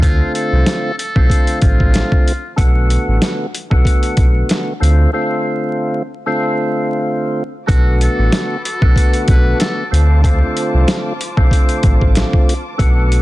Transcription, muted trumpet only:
0.02 F4
0.35 A4
0.98 A4
1.62 F4
7.68 F#4
8.02 A4
8.64 A4
9.30 B4
9.60 A4

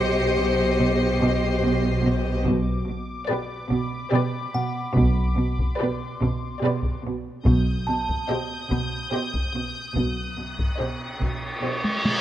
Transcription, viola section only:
Already playing: G4
3.30 G4
4.13 G4
5.80 G4
6.64 G4
8.30 G4
9.13 G4
10.80 G4
11.64 G4

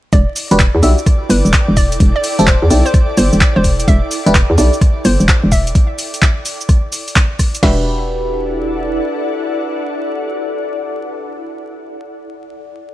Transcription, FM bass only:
0.13 E1
0.51 E1
0.75 E2
0.83 B1
1.30 G1
1.45 E1
1.68 E1
2.00 E1
2.39 E1
2.62 E2
2.71 B1
3.17 G1
3.33 E1
3.56 E1
3.88 E1
4.26 E1
4.50 E2
4.58 B1
5.05 G1
5.20 E1
5.44 E1
7.63 E1

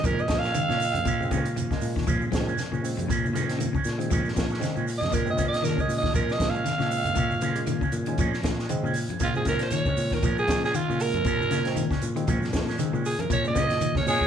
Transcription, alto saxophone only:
0.06 A#4
0.21 D#5
0.39 F5
4.98 D#5
5.14 A#4
5.30 D#5
5.48 D#5
5.64 A#4
5.81 D#5
5.98 D#5
6.15 A#4
6.33 D#5
6.50 F5
9.23 F4
9.36 G#4
9.48 A#4
9.63 C#5
10.14 A#4
10.39 G#4
10.65 G#4
10.75 F4
11.02 A#4
13.06 G#4
13.20 A#4
13.33 C#5
13.48 D#5
13.97 C#5
14.08 C#5

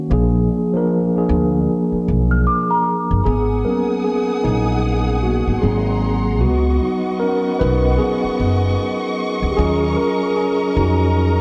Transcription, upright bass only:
0.11 A#1
1.29 D2
1.92 muted upright bass stroke
2.08 B1
3.11 G1
3.26 G#1
4.45 A#1
5.47 G#1
5.63 G#1
6.42 C#2
7.61 B1
8.24 muted upright bass stroke
8.40 F#1
9.42 D2
9.58 D#2
10.77 F2

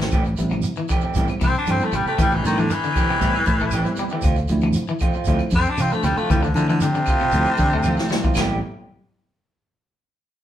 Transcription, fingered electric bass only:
Already playing: A1
0.13 A1
0.38 A1
1.04 muted fingered electric bass stroke
1.16 A1
1.42 C2
1.68 G2
1.92 A1
2.06 muted fingered electric bass stroke
2.18 A1
2.44 A2
3.21 A1
3.47 A2
3.61 A1
4.24 D2
4.50 D2
5.14 muted fingered electric bass stroke
5.27 D2
5.52 F2
5.78 C3
6.03 D2
6.17 muted fingered electric bass stroke
6.30 D2
6.55 D3
7.33 D2
7.59 D3
7.72 D2
8.36 A1

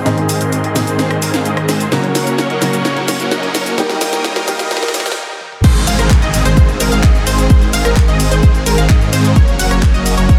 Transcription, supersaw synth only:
0.06 D#3 G#3 C4 G#4 C5
0.29 D#3 G#3 C4 G#4 F5
0.41 D#3 G#3 C4 G#4 A#4
0.64 D#3 G#3 C4 G#4 D#5
0.87 D#3 G#3 C4 G#4 C5
0.99 D#3 G#3 C4 G#4 C5
1.22 D#3 G#3 C4 G#4 A#4
1.34 D#3 G#3 C4 G#4 F5
1.45 D#3 G#3 C4 G#4 D#5
1.69 D#3 G#3 C4 G#4 C5
1.92 F#3 A#3 C#4 A#4 C#5
2.15 F#3 A#3 C#4 A#4 F#5
2.27 F#3 A#3 C#4 A#4 C#5
2.50 F#3 A#3 C#4 A#4 D#5
2.73 F#3 A#3 C#4 A#4 C#5
2.85 F#3 A#3 C#4 A#4 C#5
3.08 F#3 A#3 C#4 A#4 C#5
3.20 F#3 A#3 C#4 A#4 F#5
3.31 F#3 A#3 C#4 A#4 D#5
3.55 F#3 A#3 C#4 A#4 C#5
3.78 G3 A#3 D#4 A#4 D#5
4.01 G3 A#3 D#4 A#4 G5
4.13 G3 A#3 D#4 A#4 C#5
4.36 G3 A#3 D#4 A#4 F5
4.59 G3 A#3 D#4 A#4 D#5
4.71 G3 A#3 D#4 A#4 D#5
4.94 G3 A#3 D#4 A#4 C#5
5.06 G3 A#3 D#4 A#4 G5
5.64 D#3 G#3 C4 G#4 C5
5.87 D#3 G#3 C4 G#4 F5
5.99 D#3 G#3 C4 G#4 A#4
6.22 D#3 G#3 C4 G#4 D#5
6.45 D#3 G#3 C4 G#4 C5
6.57 D#3 G#3 C4 G#4 C5
6.80 D#3 G#3 C4 G#4 A#4
6.92 D#3 G#3 C4 G#4 F5
7.04 D#3 G#3 C4 G#4
7.27 D#3 G#3 C4 G#4 C5
7.50 D#3 G#3 C4 G#4 C5
7.73 D#3 G#3 C4 G#4 F5
7.85 D#3 G#3 C4 G#4 A#4
8.08 D#3 G#3 C4 G#4 D#5
8.31 D#3 G#3 C4 G#4 C5
8.43 D#3 G#3 C4 G#4
8.66 D#3 G#3 C4 G#4 A#4
8.78 D#3 G#3 C4 G#4 F5
8.90 D#3 G#3 C4 G#4 D#5
9.13 D#3 G#3 C4 G#4 C5
9.36 F#3 A#3 C#4 A#4 C#5
9.60 F#3 A#3 C#4 A#4 F#5
9.71 F#3 A#3 C#4 A#4 C#5
9.94 F#3 A#3 C#4 A#4 D#5
10.18 F#3 A#3 C#4 A#4 C#5
10.29 F#3 A#3 C#4 A#4 C#5

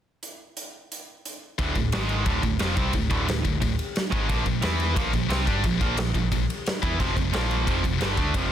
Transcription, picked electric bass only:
1.59 D1
1.75 D1
1.95 G#1
2.26 D1
2.43 D1
2.60 F1
2.77 C2
2.94 D1
3.11 D1
3.28 D1
3.45 D1
3.63 D1
4.12 G#1
4.30 A#1
4.46 A#1
4.63 E2
4.96 A#1
5.14 A#1
5.29 C2
5.47 G2
5.64 A#1
5.81 A#1
5.96 A#1
6.14 A#1
6.31 A#1
6.83 E2
7.00 F1
7.16 F1
7.34 A#1
7.67 F1
7.84 F1
8.02 G1
8.18 D2
8.34 F1

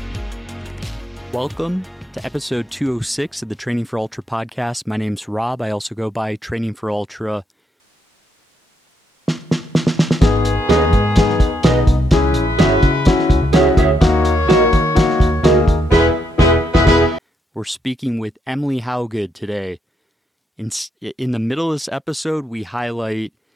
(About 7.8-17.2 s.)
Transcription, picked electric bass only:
10.22 G#1
10.69 D#2
10.93 G#2
11.40 D#2
11.64 B1
11.88 C2
12.11 C#2
12.36 A#1
12.60 G#1
12.83 C#3
13.30 C#2
13.42 C#2
13.77 D2
14.02 D#2
14.49 A#1
14.73 D#3
15.20 D#2
15.43 D2
15.68 D#2
15.92 E1
16.39 E1
16.75 E1
16.87 E1

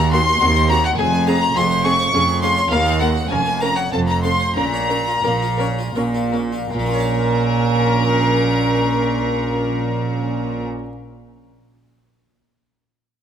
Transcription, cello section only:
Already playing: D#2
0.41 D#2
0.98 F2
1.55 F2
2.13 F2
2.71 D#2
3.31 F2
3.92 F2
4.56 A#2
5.24 A#2
5.95 A#2
6.72 A#2

